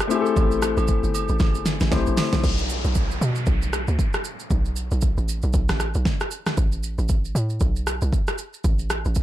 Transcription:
Already playing: A3 C4 E4 G4 B4
0.00 cross-stick
0.07 A3 C4 E4, high agogo, shaker
0.13 G4 G#4
0.21 A4
0.26 shaker
0.37 A1, kick, high agogo, shaker
0.51 shaker
0.62 cross-stick, shaker
0.77 A1, high agogo, shaker
0.88 kick, shaker
1.03 G1, shaker
1.15 high agogo, shaker
1.28 A1, shaker
1.39 A1, kick, snare, high agogo, shaker
1.55 G1, shaker
1.66 snare, shaker
1.80 A1, snare, shaker
1.91 B1 A3 C4 E4 G4 C5, kick, snare, high agogo, low woodblock, shaker
2.06 A1, shaker
2.17 snare, open hi-hat, high agogo, shaker
2.33 B1, snare, shaker
2.44 B1, kick, crash, downlifter, shaker
2.58 shaker
2.70 shaker
2.85 B1, shaker
2.95 kick, shaker
3.11 shaker
3.21 B2, shaker
3.36 shaker
3.46 B1, kick, shaker
3.62 shaker
3.73 cross-stick, shaker
3.88 D2, shaker
3.99 kick, shaker
4.14 cross-stick, shaker
4.24 shaker
4.40 shaker
4.50 B1, kick, shaker
4.65 shaker
4.76 shaker
4.91 B1, shaker
5.02 kick, shaker
5.18 A1, shaker
5.29 shaker
5.42 B1, shaker
5.53 B1, kick, shaker
5.69 A1, cross-stick, snare, shaker
5.80 cross-stick, shaker
5.94 B1, shaker
6.05 kick, snare, shaker
6.20 cross-stick, shaker
6.31 shaker
6.46 cross-stick, snare, shaker
6.57 A1, kick, shaker
6.72 shaker
6.83 shaker
6.98 A1, shaker
7.09 kick, shaker
7.25 shaker
7.35 A2, shaker
7.50 shaker
7.60 B1, kick, shaker
7.76 shaker
7.87 cross-stick, shaker
8.01 C2, shaker
8.13 kick, shaker
8.27 cross-stick, shaker
8.38 shaker
8.54 shaker
8.64 A1, kick, shaker
8.79 shaker
8.90 cross-stick, shaker
9.05 A1, shaker
9.15 kick, shaker

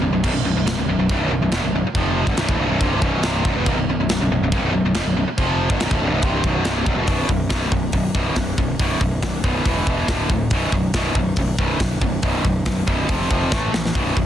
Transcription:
0.00 B0 B1 F#2
0.12 B0 B1 F#2
0.23 B0 B1 F#2, kick, china, crash
0.32 B0 B1 F#2
0.44 B0 B1 F#2
0.55 B0 B1 F#2
0.66 B0 B1 F#2, snare, china
0.77 B0 B1 F#2
0.88 B0 B1 F#2
0.98 B0 B1 F#2
1.09 C1 C2 G2, kick, china
1.19 B0 B1 F#2
1.30 B0 B1 F#2
1.41 B0 B1 F#2
1.52 E1 E2 B2, snare, china
1.62 B0 B1 F#2
1.73 B0 B1 F#2
1.84 muted picked electric bass stroke, muted distorted electric guitar stroke
1.94 F1 F2 C3 F3, kick, china
2.26 G1 G2 D3, kick
2.36 B0 B1 F#2, snare, china
2.48 D1 D2 A2, kick
2.58 C1 C2 G2
2.69 B0 B1 F#2
2.81 C1 C2 G2 C3, kick, china
3.00 B0 B1 F#2 B2, kick
3.22 C1 C2 G2 C3, snare, china
3.45 B0 B1 F#2, kick
3.55 E1 E2 B2
3.66 B0 B1 F#2, kick, china
3.76 B0 B1 F#2
3.87 B0 B1 F#2
3.98 B0 B1 F#2
4.09 B0 B1 F#2, snare, china
4.21 B0 B1 F#2
4.31 B0 B1 F#2
4.41 B0 B1 F#2
4.52 C1 C2 G2, kick, china
4.62 B0 B1 F#2
4.73 B0 B1 F#2
4.83 B0 B1 F#2
4.94 E1 E2 B2, snare, china
5.05 B0 B1 F#2
5.15 B0 B1 F#2
5.26 muted picked electric bass stroke, muted distorted electric guitar stroke
5.38 F1 F2 C3 F3, kick, china
5.69 G1 G2 D3, kick
5.80 B0 B1 F#2, snare, china
5.91 D1 D2 A2, kick
6.00 C1 C2 G2
6.11 B0 B1 F#2
6.22 C1 C2 G2 C3, kick, china
6.44 B0 B1 F#2 B2, kick
6.64 C1 C2 G2 C3, snare, china
6.86 B0 B1 F#2, kick
6.96 E1 E2 B2
7.07 B0 B1 F#2 B2, kick, open hi-hat
7.28 B0 B1 F#2, kick
7.49 B0 B1 F#2 B2, kick, snare, open hi-hat
7.72 B0 B1 F#2, kick
7.92 B0 B1 F#2, kick, open hi-hat
8.14 B0 B1 F#2 B2, kick
8.36 B0 B1 F#2, kick, snare, open hi-hat
8.58 B0 B1 F#2, kick
8.79 B0 B1 F#2 B2, kick, open hi-hat
9.01 B0 B1 F#2, kick
9.22 B0 B1 F#2, kick, snare, open hi-hat
9.44 B0 B1 F#2 B2, kick
9.65 E1 E2 B2 E3, kick, open hi-hat
9.86 E1 E2 B2 E3, kick
10.08 D1 D2 A2 D3, kick, snare, open hi-hat
10.29 D1 D2 A2, kick
10.50 B0 B1 F#2 B2, kick, open hi-hat
10.72 B0 B1 F#2, kick
10.94 B0 B1 F#2 B2, kick, snare, open hi-hat
11.15 B0 B1, kick
11.19 F#2
11.36 B0 B1 F#2, kick, open hi-hat
11.58 B0 B1 F#2 B2, kick
11.79 B0 B1 F#2, kick, snare, open hi-hat
12.01 B0 B1 F#2, kick
12.22 B0 B1 F#2 B2, kick, open hi-hat
12.44 B0 B1 F#2, kick
12.65 B0 B1 F#2, kick, snare, open hi-hat
12.87 B0 B1 F#2 B2, kick
13.09 F1 F2 C3 F3, kick, open hi-hat
13.30 F1 F2 C3 F3, kick
13.52 A1 A2 E3 A3, kick, snare
13.73 A#1 A2 E3, snare
13.86 snare
13.95 B0 B1 F#2 B2, kick, open hi-hat
14.17 B0 B1 F#2, kick

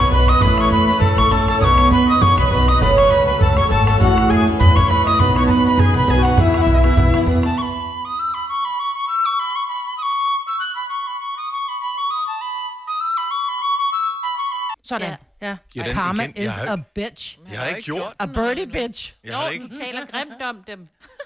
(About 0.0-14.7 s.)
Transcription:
Already playing: C#6
0.00 F#3 B3 D#4 B4
0.11 B1 F#3 B3 D#4 B4 B5, bodhran
0.16 B4
0.28 F#3 B3 D#5 D#6, bodhran
0.32 D#4 B4, bodhran
0.41 A1 A2 E3 A3 C#4 B4 B5, bodhran
0.45 E4 A4
0.58 C#5 C#6, bodhran
0.71 E2 B4 B5, bodhran
0.87 A3 C#4 E4 A4 B4 B5
0.99 E2 A4 A5, bodhran
1.17 A1 A3 C#4 E4 A4 C#6, bodhran
1.30 A1 A3 C#4 E4 A4 A5, bodhran
1.47 A3 C#4 E4 A4 A5, bodhran
1.54 bodhran
1.59 B1 B2 F#3 C#5 D#6, bodhran
1.63 B3 D#4 B4 C#6
1.78 bodhran
1.90 F#2 B4 B5, bodhran
2.06 F#3 B3 D#5 D#6
2.10 D#4 B4
2.20 F#2 C#5 C#6, bodhran
2.36 B1 F#3 B3 B4 B5, bodhran
2.41 D#4 B4
2.51 B1 F#3 B3 D#4 B4 B5, bodhran
2.55 B4
2.67 F#3 B3 D#5 D#6, bodhran
2.71 D#4 B4
2.76 B4, bodhran
2.80 F#1 F#2 C#3 F#3 A3 C#4 A4 B5, bodhran
2.96 C#5 C#6, bodhran
3.08 C#2 B4 B5, bodhran
3.24 F#3 A3 B4 B5
3.28 C#4 A4
3.39 C#2 A4 A5, bodhran
3.57 F#1 F#3 A3 C#4 A4 C#5 C#6, bodhran
3.69 G#1 F#3 A3 C#4 A4 A5, bodhran
3.85 F#3 A3 C#4 A4 A5, bodhran
3.95 F#4 F#5, bodhran
3.99 A1 A2 E3 A3 C#4 E4 A4, bodhran
4.18 bodhran
4.29 E2 G#4 G#5, bodhran
4.46 A3 C#4 E4 A4
4.57 E2 B4 B5, bodhran
4.75 A1 A3 C#4 E4 C#5 C#6, bodhran
4.79 A4
4.88 F#2 A3 C#4 B4 B5, bodhran
4.92 E4 A4
5.04 A3 C#4 E4 D#5 D#6, bodhran
5.09 A4
5.19 B1 B2 F#3 B3 D#4 B4 B5, bodhran
5.36 C#5 C#6, bodhran
5.46 F#2 B4 A5, bodhran
5.50 B5
5.64 F#3 B3 D#4 B4 B5
5.78 F#2 G#4 G#5, bodhran
5.93 B1 F#3 B3 D#4 B4 B5
6.07 B1 F#3 B3 D#4 G#4 B4 G#5, bodhran
6.16 F#4 G#5
6.22 F#3 B3 D#4 F#5, bodhran
6.27 B4
6.31 bodhran
6.36 E2 E3 B3 E4 G#4 E5, bodhran
6.54 F#5, bodhran
6.61 E5
6.67 B1, bodhran
6.74 D#5 E5
6.83 E3 B3 E4 G#4, bodhran
6.97 B1, bodhran
7.13 E2 E3 B3 E4 G#4, bodhran
7.26 E2 E3 B3 E4 G#4, bodhran
7.43 E3 B3 E4 G#4 A5, bodhran
7.51 bodhran
7.57 B5 C#6
8.05 D#6
8.19 E6
8.34 B5
8.48 C#6
8.64 B5
8.79 C#6
8.94 C#6
9.08 E6
9.25 C#6
9.39 B5
9.55 C#6
9.68 B5
9.86 B5
9.97 D#6
10.02 C#6
10.47 E6
10.59 F#6
10.75 B5
10.89 C#6
11.07 B5
11.19 C#6
11.37 D#6
11.51 C#6
11.68 B5
11.80 B5
11.97 C#6
12.10 D#6
12.27 A5
12.41 B5
12.87 D#6
13.00 E6
13.17 B5
13.30 C#6
13.48 B5
13.62 C#6
13.77 C#6
13.92 E6
14.22 B5
14.38 C#6
14.51 B5
14.69 A5

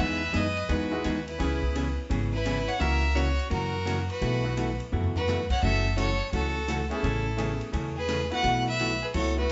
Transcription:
Already playing: E3 G#3
0.00 E2 B3 D#4 G#4 B4 E5
0.32 F#2 E3 G#3 B3 D#4 G#4 B4 D#5, hi-hat pedal, ride
0.57 ride
0.69 E2 E3 G#3 B3 D#4 F#4 G#4 B4, kick, ride
0.91 G#3 D#4 E4 F#4
1.04 D#2 E3 G#3 B3 D#4 G#4, hi-hat pedal, ride
1.27 E4 B4, ride
1.38 C#2 C#3 E3 B3 C#4 E4 G#4, kick, snare, ride
1.63 kick
1.75 C#3 E3 B3 C#4 G#4, hi-hat pedal, ride
2.10 G#1 C#3 E3 B3 C#4 G#4, kick, ride
2.33 E4 B4
2.45 C#3 E3 B3 C#4 G#4, hi-hat pedal, ride
2.68 C#5 F#5, ride
2.79 C#2 C#3 E3 A#3 C#4 E4 F#4 A#4 E5, kick, ride
3.15 C#3 E3 A#3 C#4 F#4 C#5, hi-hat pedal, ride
3.39 ride
3.50 F#2 C#3 E3 A#3 C#4 F#4 A#4, kick, ride
3.86 C#3 E3 A#3 C#4 F#4, hi-hat pedal, ride
4.10 F#4 B4, ride
4.21 B1 B2 E3 A3 E4 F#4, kick, ride
4.44 A3 B3 E4 F#4
4.57 B2 E3 A3 E4 F#4, hi-hat pedal, ride
4.80 ride
4.92 F#2 B2 E3 A3 E4 F#4, floor tom
5.04 floor tom
5.16 F#4 B4, floor tom
5.27 B2 E3 A3 E4 F#4, snare, hi-hat pedal
5.50 C#5 F#5, kick, crash
5.62 F#1 C#3 E3 A3 C#4 F#4 A4 E5, kick
5.97 C#3 E3 A3 C#4 F#4 A4 C#5, hi-hat pedal, ride
6.32 C#2 C#3 E3 A3 C#4 F#4 A4, kick, ride
6.68 C#3 E3 A3 C#4 F#4, hi-hat pedal, ride
6.90 A3 B3 C#4 E4 G#4 A4, ride
7.03 A1 C#3 E3 A3 C#4 G#4, kick, ride
7.37 C#3 E3 A3 B3 C#4 G#4, hi-hat pedal, ride
7.61 ride
7.72 E2 C#3 E3 A3 C#4 G#4, kick, ride
7.96 G#4 B4
8.08 C#3 E3 A3 C#4 G#4, hi-hat pedal, ride
8.30 A3 B3 E4 F#4 B4 F#5, ride
8.43 B1 B2 E3 A3 E4 F#4, kick, ride
8.67 B4 E5
8.79 B2 E3 A3 E4 F#4, hi-hat pedal, ride
9.02 G#4 B4
9.14 C#2 B2 E3 A3 E4 F#4 A4 C#5, kick, ride
9.37 A3 B3 E4 F#4 B4

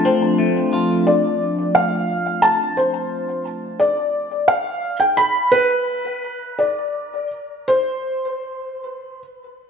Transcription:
Already playing: F3 A3 C4 D4 F4
0.05 C4 C5
0.38 A3
0.73 F4
1.07 D5
1.75 F5
2.42 A5
2.77 C5
3.80 D5
4.48 F5
5.00 G5
5.17 B5
5.52 B4
6.59 D5
7.68 C5

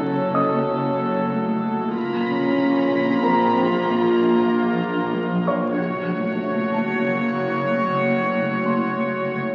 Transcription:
Already playing: F#1 F#3 A4
0.03 C#4
0.34 D#5 D#6
1.31 A3
1.94 A#1 A#3 F4 A#5 B5
2.27 C#4
3.23 C4 A#4 A#5
3.87 A#3
4.07 A#5
5.14 F3
5.47 C#5 C#6
5.78 F#1 F#4 C#5
6.09 A3
6.73 A5
7.05 A#3
7.69 A3
8.66 C6
9.29 A3

